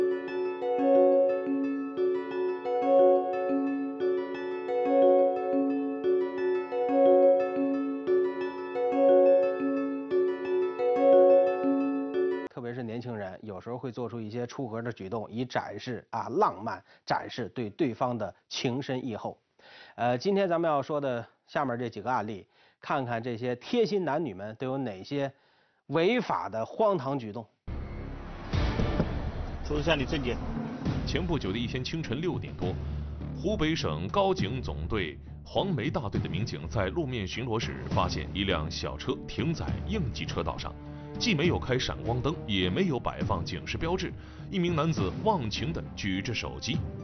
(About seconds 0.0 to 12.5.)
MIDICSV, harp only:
0, 0, Header, 1, 2, 480
1, 0, Start_track
1, 0, Tempo, 338983
1, 1113, Time_signature, 6, 2, 24, 8
1, 17658, End_track
2, 0, Start_track
2, 0, Title_t, "Harp"
2, 0, Program_c, 0, 46
2, 0, Note_on_c, 0, 69, 56
2, 0, Note_on_c, 0, 73, 68
2, 0, Note_on_c, 0, 74, 51
2, 0, Note_on_c, 0, 78, 54
2, 0, Note_on_c, 0, 81, 63
2, 155, Note_on_c, 0, 71, 52
2, 375, Note_off_c, 0, 81, 0
2, 392, Note_on_c, 0, 81, 63
2, 617, Note_off_c, 0, 69, 0
2, 634, Note_on_c, 0, 69, 46
2, 859, Note_off_c, 0, 78, 0
2, 876, Note_on_c, 0, 78, 54
2, 1097, Note_off_c, 0, 73, 0
2, 1114, Note_on_c, 0, 73, 65
2, 1809, Note_off_c, 0, 69, 0
2, 1826, Note_on_c, 0, 69, 61
2, 2301, Note_off_c, 0, 69, 0
2, 2318, Note_on_c, 0, 69, 53
2, 2781, Note_off_c, 0, 74, 0
2, 2798, Note_on_c, 0, 74, 52
2, 3018, Note_off_c, 0, 71, 0
2, 3035, Note_on_c, 0, 71, 57
2, 3255, Note_off_c, 0, 81, 0
2, 3272, Note_on_c, 0, 81, 64
2, 3498, Note_off_c, 0, 69, 0
2, 3515, Note_on_c, 0, 69, 46
2, 3739, Note_off_c, 0, 78, 0
2, 3756, Note_on_c, 0, 78, 57
2, 3976, Note_off_c, 0, 73, 0
2, 3993, Note_on_c, 0, 73, 69
2, 4697, Note_off_c, 0, 69, 0
2, 4714, Note_on_c, 0, 69, 66
2, 5174, Note_off_c, 0, 69, 0
2, 5191, Note_on_c, 0, 69, 53
2, 5657, Note_off_c, 0, 74, 0
2, 5674, Note_on_c, 0, 74, 50
2, 5891, Note_off_c, 0, 71, 0
2, 5908, Note_on_c, 0, 71, 52
2, 6135, Note_off_c, 0, 81, 0
2, 6152, Note_on_c, 0, 81, 66
2, 6370, Note_off_c, 0, 69, 0
2, 6387, Note_on_c, 0, 69, 47
2, 6612, Note_off_c, 0, 78, 0
2, 6629, Note_on_c, 0, 78, 53
2, 6854, Note_off_c, 0, 73, 0
2, 6871, Note_on_c, 0, 73, 66
2, 7572, Note_off_c, 0, 69, 0
2, 7589, Note_on_c, 0, 69, 65
2, 8050, Note_off_c, 0, 69, 0
2, 8067, Note_on_c, 0, 69, 55
2, 8531, Note_off_c, 0, 74, 0
2, 8548, Note_on_c, 0, 74, 50
2, 8771, Note_off_c, 0, 71, 0
2, 8788, Note_on_c, 0, 71, 55
2, 9010, Note_off_c, 0, 81, 0
2, 9027, Note_on_c, 0, 81, 67
2, 9251, Note_off_c, 0, 69, 0
2, 9268, Note_on_c, 0, 69, 50
2, 9493, Note_off_c, 0, 78, 0
2, 9510, Note_on_c, 0, 78, 52
2, 9732, Note_off_c, 0, 73, 0
2, 9749, Note_on_c, 0, 73, 68
2, 10455, Note_off_c, 0, 69, 0
2, 10472, Note_on_c, 0, 69, 67
2, 10936, Note_off_c, 0, 69, 0
2, 10953, Note_on_c, 0, 69, 54
2, 11411, Note_off_c, 0, 74, 0
2, 11428, Note_on_c, 0, 74, 50
2, 11655, Note_off_c, 0, 71, 0
2, 11672, Note_on_c, 0, 71, 58
2, 11886, Note_off_c, 0, 81, 0
2, 11903, Note_on_c, 0, 81, 65
2, 12128, Note_off_c, 0, 69, 0
2, 12145, Note_on_c, 0, 69, 50
2, 12374, Note_off_c, 0, 78, 0
2, 12391, Note_on_c, 0, 78, 50
2, 12611, Note_off_c, 0, 73, 0
2, 12628, Note_on_c, 0, 73, 70
2, 13090, Note_off_c, 0, 81, 0
2, 13107, Note_on_c, 0, 81, 55
2, 13330, Note_off_c, 0, 69, 0
2, 13347, Note_on_c, 0, 69, 70
2, 13808, Note_off_c, 0, 69, 0
2, 13825, Note_on_c, 0, 69, 54
2, 14291, Note_off_c, 0, 74, 0
2, 14308, Note_on_c, 0, 74, 53
2, 14535, Note_off_c, 0, 71, 0
2, 14552, Note_on_c, 0, 71, 54
2, 14776, Note_off_c, 0, 81, 0
2, 14793, Note_on_c, 0, 81, 68
2, 15017, Note_off_c, 0, 69, 0
2, 15034, Note_on_c, 0, 69, 52
2, 15256, Note_off_c, 0, 78, 0
2, 15273, Note_on_c, 0, 78, 52
2, 15499, Note_off_c, 0, 73, 0
2, 15516, Note_on_c, 0, 73, 77
2, 15978, Note_off_c, 0, 81, 0
2, 15995, Note_on_c, 0, 81, 56
2, 16217, Note_off_c, 0, 69, 0
2, 16234, Note_on_c, 0, 69, 70
2, 16695, Note_off_c, 0, 69, 0
2, 16711, Note_on_c, 0, 69, 52
2, 17170, Note_off_c, 0, 74, 0
2, 17187, Note_on_c, 0, 74, 54
2, 17414, Note_off_c, 0, 71, 0
2, 17431, Note_on_c, 0, 71, 57
2, 17653, Note_off_c, 0, 81, 0
2, 17658, Note_off_c, 0, 69, 0
2, 17658, Note_off_c, 0, 71, 0
2, 17658, Note_off_c, 0, 73, 0
2, 17658, Note_off_c, 0, 74, 0
2, 17658, Note_off_c, 0, 78, 0
2, 17658, End_track
0, 0, End_of_file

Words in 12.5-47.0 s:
特别是年轻人，有时候会做出一些出格的举动，以展示啊浪漫，展示对对方的情深意厚。呃，今天咱们要说的下面这几个案例，看看这些贴心男女们都有哪些违法的荒唐举动。出示下你证件。前不久的一天清晨六点多，湖北省高警总队。黄梅大队的民警在路面巡逻时，发现一辆小车停在应急车道上，既没有开闪光灯，也没有摆放警示标志。一名男子忘情地举着手机。